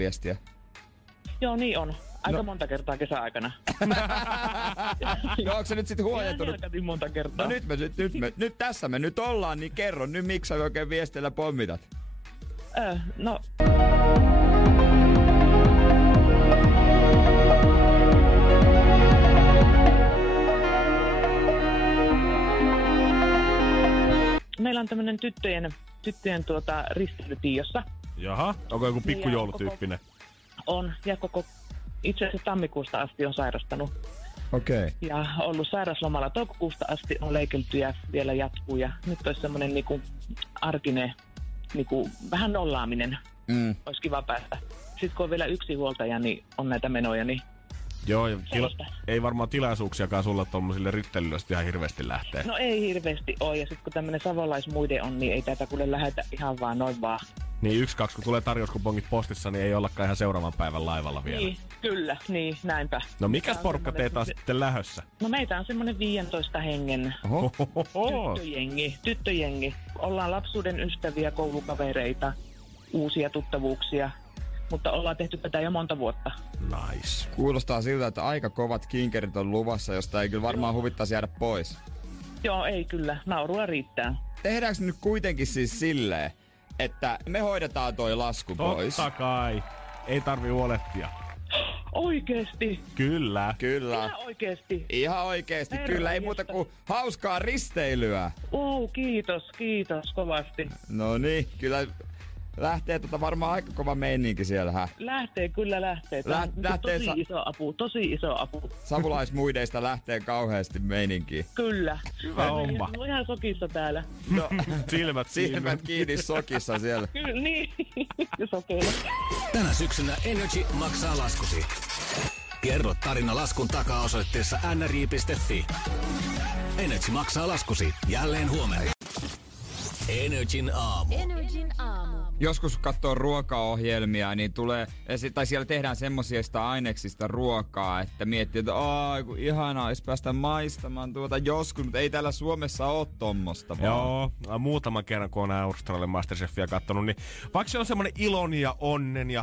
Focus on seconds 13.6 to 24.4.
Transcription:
Already playing: analog synth bass D#1, string quartet A#2 D#3 F#3 D#4 F#4, upright piano D#4 A#4 D#5 F#5
13.66 upright piano D#4, kick
13.79 upright piano F#5
13.91 upright piano D#4
14.03 upright piano A#4
14.16 analog synth bass F1, string quartet C3 F3 G#3 D#4 F4, upright piano C4, kick
14.29 upright piano F4
14.41 upright piano C4
14.53 upright piano G#4
14.66 upright piano C4, kick
14.79 upright piano C5
14.91 upright piano C4
15.04 upright piano F4
15.15 upright piano C4, kick
15.28 upright piano F4, low woodblock
15.41 upright piano C4, low woodblock
15.53 upright piano G#4
15.65 upright piano C4, kick
15.78 upright piano C5
15.90 upright piano C4, low woodblock
16.03 upright piano F4
16.14 analog synth bass D#1, string quartet A#2 D#3 F#3 F#4, upright piano D#4, kick
16.27 upright piano A#4
16.39 upright piano D#4
16.51 upright piano D#5
16.64 upright piano D#4, kick
16.76 upright piano F#5
16.88 upright piano D#4
17.01 upright piano A#4
17.13 upright piano D#4, kick
17.25 upright piano A#4, low woodblock
17.37 upright piano D#4
17.50 upright piano D#5
17.62 upright piano D#4, kick
17.75 upright piano F#5
17.87 upright piano D#4
18.00 upright piano A#4
18.11 analog synth bass F#1, string quartet A#2 C#3 C#4 F#4, upright piano C#4, kick
18.25 upright piano A#4
18.37 upright piano C#4
18.49 upright piano C#5
18.62 upright piano C#4, kick
18.75 upright piano F#5
18.87 upright piano C#4
19.00 upright piano A#4
19.12 upright piano C#4, kick
19.24 upright piano A#4, low woodblock
19.36 upright piano C#4, low woodblock
19.49 upright piano C#5
19.61 upright piano C#4, kick
19.74 upright piano F#5
19.86 upright piano C#4, low woodblock
19.98 upright piano A#4
20.11 analog synth bass D#1, string quartet A#2 D#3 F#3 D#4 A#4, upright piano D#4, viola F#4
20.23 upright piano A#4
20.35 upright piano D#4
20.48 upright piano D#5
20.61 upright piano D#4, viola F4
20.73 upright piano F#5
20.86 upright piano D#4
20.98 upright piano A#4
21.10 upright piano D#4, viola F#4
21.23 upright piano A#4, low woodblock
21.35 upright piano D#4
21.48 upright piano D#5
21.60 upright piano D#4, viola D#4
21.73 upright piano F#5
21.85 upright piano D#4
21.98 upright piano A#4
22.10 analog synth bass F1, string quartet C3 F3 G#3 F4, upright piano C4, viola C4
22.23 upright piano F4
22.35 upright piano C4
22.48 upright piano G#4
22.60 upright piano C4
22.72 upright piano C5
22.85 upright piano C4, viola D#4
22.97 upright piano F4
23.09 upright piano C4, viola F4
23.21 upright piano F4, low woodblock
23.34 upright piano C4, low woodblock
23.46 upright piano G#4
23.59 upright piano C4, viola D#4
23.71 upright piano C5
23.83 upright piano C4, low woodblock
23.96 upright piano F4
24.08 analog synth bass D#1, string quartet A#2 D#3 F#3 F#4, upright piano D#4, viola D#4
24.20 upright piano A#4
24.32 upright piano D#4

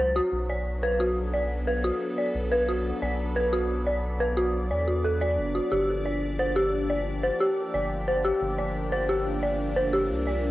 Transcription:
Already playing: analog synth pad F#3 C#4 D#4 A#4 D#5
0.00 analog synth bass C#2, synth bell C5
0.16 synth bell F#4
0.32 analog synth bass B1
0.50 analog synth pad D4, synth bell D5
0.60 analog synth pad B3
0.75 analog synth pad D5
0.83 analog synth pad A4, synth bell B4
1.00 synth bell F#4
1.34 synth bell D5
1.67 synth bell B4
1.84 synth bell F#4
2.18 synth bell D5
2.35 analog synth bass B1
2.52 synth bell B4
2.69 synth bell F#4
3.02 analog synth bass B1, synth bell D5
3.36 synth bell B4
3.53 synth bell F#4
3.87 synth bell D5
4.20 synth bell B4
4.37 synth bell F#4
4.71 analog synth bass E2, synth bell D5
4.88 synth bell F#4
5.04 synth bell A4
5.21 synth bell D5
5.38 analog synth bass F#1
5.55 synth bell F#4
5.72 analog synth bass G1, analog synth pad F3, synth bell G4
5.88 analog synth pad A#3
6.06 synth bell D5
6.39 synth bell C5
6.51 analog synth pad G4
6.56 synth bell G4
6.90 synth bell D5
7.23 synth bell C5
7.40 synth bell G4
7.74 analog synth bass G1, synth bell D5
8.08 synth bell C5
8.25 synth bell G4
8.41 analog synth bass G1
8.58 synth bell D5
8.92 synth bell C5
9.09 synth bell G4
9.43 synth bell D5
9.76 synth bell C5
9.93 synth bell G4
10.10 analog synth bass C2
10.27 synth bell D5

